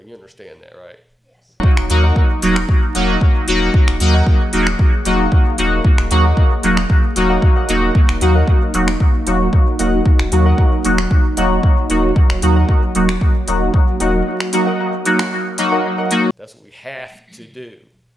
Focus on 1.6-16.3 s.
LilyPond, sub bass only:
\new Staff \with { instrumentName = "Sub bass" } { \clef bass \time 4/4 \key ees \minor \tempo 4 = 114 r16 ees,,16 ees,8 r8 ees,,8 r8 ees,,8 r8 ees,,8 | r16 ees,,16 ees,8 r8 ees,,8 r8 ees,,8 r8 ees,,8 | r16 ees,,16 ees,8 r8 ees,,8 r8 ees,,8 r8 ees,,8 | r16 ees,,16 ees,8 r8 ees,,8 r8 ees,,8 r8 ees,,8 |
r16 ees,,16 ees,8 r8 ees,,8 r8 ees,,8 r8 ees,,8 | r16 ees,,16 ees,8 r8 ees,,8 r8 ees,,8 r8 ees,,8 | r1 | }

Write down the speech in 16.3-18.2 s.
That's what we have to do.